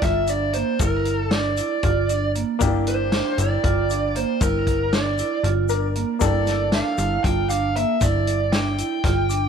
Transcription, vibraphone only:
0.03 F4
0.29 D4
0.55 A#3
0.81 E4
1.32 D4
1.58 E4
1.84 F4
2.10 D4
2.35 A#3
2.62 E4
3.14 D4
3.40 E4
3.65 F4
3.90 D4
4.16 A#3
4.42 E4
4.93 D4
5.19 E4
5.45 F4
5.70 D4
5.96 A#3
6.21 E4
6.73 D4
6.99 E4
7.25 F4
7.50 D4
7.76 A#3
8.02 E4
8.53 D4
8.79 E4
9.04 F4
9.29 D4

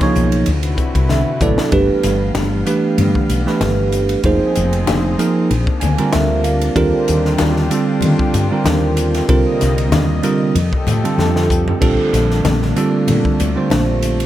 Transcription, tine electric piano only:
0.02 F3 A#3 D#4 G#4 C#5
1.10 E5
1.41 F#3 B3 E4 A4 D5 A5
1.71 E3 A3 D4 G4 B4
2.66 E3 A3 D4 G4 B4
3.46 E3 A3 D4 G4 B4
4.24 F3 A#3 D#4 G#4 C5
5.18 F3 A#3 D#4 G#4 A#4
5.80 G#5
5.98 D3 G3 C4 F4 A#4
6.13 E5
6.44 F5
6.76 D3 G3 C4 F4 A#4
7.70 D3 G3 C4 F4 A4
8.51 D3 G3 C4 F4 A#4
9.28 D3 G3 C4 F4 A#4
10.22 D3 G3 C4 F4 A#4
11.04 D3 G3 C4 F4 A4
11.81 D3 G3 C4 F4 A4
12.76 D3 G3 C4 F4 A4
13.56 D3 G3 C4 F4 C5

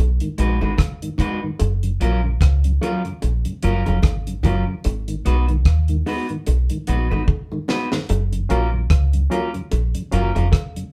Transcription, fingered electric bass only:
0.00 B1
0.39 A#1
0.62 G#1
1.61 F#1
2.02 A#1
2.41 C#2
3.24 A#1
3.64 F#1
3.87 F1
4.04 G#1
4.44 F#1
4.86 G#1
5.26 B1
5.66 D#2
6.48 B1
6.89 A#1
7.12 G#1
8.10 F#1
8.51 A#1
8.91 C#2
9.73 A#1
10.13 F#1
10.36 F1

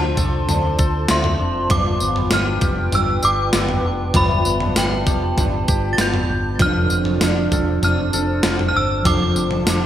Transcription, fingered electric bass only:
Already playing: D2
0.18 C2
0.49 D2
0.79 D2
1.10 D2
1.40 F1
1.71 G1
2.01 G1
2.32 G1
2.62 F1
2.93 G1
3.23 G1
3.54 G1
3.84 F1
4.15 G1
4.46 G1
4.76 G1
5.07 F1
5.38 G1
5.69 G1
5.98 G1
6.29 G1
6.60 F1
6.91 F1
7.21 F1
7.52 E1
7.83 F1
8.14 F1
8.44 F1
8.76 G1
9.05 F1
9.35 F1
9.66 F1

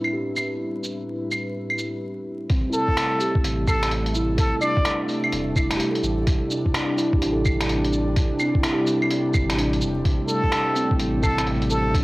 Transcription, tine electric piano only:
Already playing: B3 D4
0.13 G4
2.50 C4
2.70 E4
3.21 G4
4.16 E4
4.62 D4
5.57 E4
5.77 G4
5.91 A4
6.51 D4
6.98 E4
7.18 G4
7.32 A4
8.40 C4
8.60 E4
8.73 G4
9.58 D4
10.76 C4
10.96 E4
11.94 D4

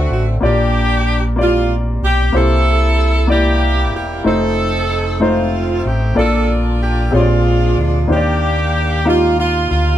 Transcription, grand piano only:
Already playing: D3 C4 F#4 A4 D5
0.40 A#2 A#3 F4 G4 D5
1.36 A#3 F4 G4 D5
2.32 C3 A#3 E4 G4 C5
3.27 A#3 E4 G4 D5
4.24 A3 D#4 F4 C5
5.20 A3 D#4 F4 C5
6.15 A#2 A#3 F4 A4 D5
7.11 A#2 C4 G4 G#4 C#5
7.20 D5
8.07 D#3 A#3 D4 G4 C5
8.16 D5
9.05 A#3 D#4 G4 F5

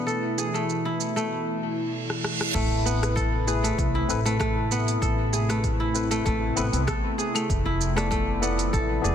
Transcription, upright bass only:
2.55 A1
3.78 C2
4.09 A1
5.02 A1
6.26 A1
6.57 A1
6.73 C2
7.50 F1
8.74 A1
9.04 F1

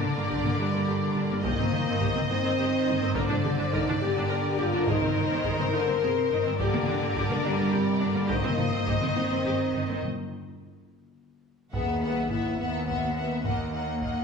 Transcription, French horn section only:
Already playing: D4
0.29 D4
0.59 G3
1.45 A#3
2.31 C4
3.16 D4
3.73 D#4
4.01 G4
4.59 F4
4.89 D#4
5.75 A#4
6.59 G4
7.18 D4
7.46 G3
8.31 A#3
9.16 C4
11.73 G#4
12.30 E4
12.58 B3
13.17 B3
13.46 A#3

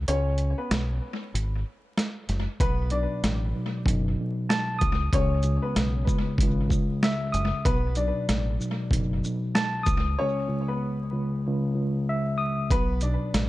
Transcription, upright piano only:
0.08 C#4 C#5
0.58 B3 B4
2.60 B3 B4
2.91 D4 D5
5.14 C#4 C#5
5.62 B3 B4
7.65 B3 B4
7.97 D4 D5
10.19 C#4 C#5
10.68 B3 B4
12.71 B3 B4
13.02 D4 D5

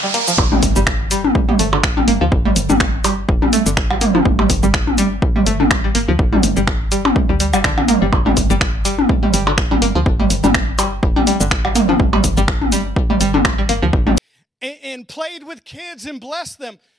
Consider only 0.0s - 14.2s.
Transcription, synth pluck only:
0.03 G3
0.14 A#3
0.28 F3
0.52 G3
0.76 G3
1.11 G3
1.49 G3
1.59 A3
1.73 D3
1.97 G3
2.08 A#3
2.21 F3
2.45 G3
2.70 G3
3.04 G3
3.42 G3
3.53 A3
3.66 D3
3.91 G3
4.01 A#3
4.15 F3
4.39 G3
4.63 G3
4.98 G3
5.36 G3
5.47 A3
5.60 D3
5.84 G3
5.95 A#3
6.08 F3
6.33 G3
6.57 G3
6.92 G3
7.29 G3
7.40 G3
7.54 G3
7.64 D3
7.78 D3
7.88 A#3
8.02 G3
8.26 G3
8.50 G3
8.85 G3
9.23 G3
9.34 G3
9.47 D3
9.71 G3
9.82 A#3
9.95 F3
10.20 G3
10.44 G3
10.79 G3
11.16 G3
11.27 G3
11.40 D3
11.65 G3
11.75 A#3
11.89 F3
12.13 G3
12.37 G3
12.72 G3
13.10 G3
13.21 G3
13.34 D3
13.58 G3
13.69 A#3
13.82 F3
14.07 G3

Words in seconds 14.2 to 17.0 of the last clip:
and, and, played with kids and blessed them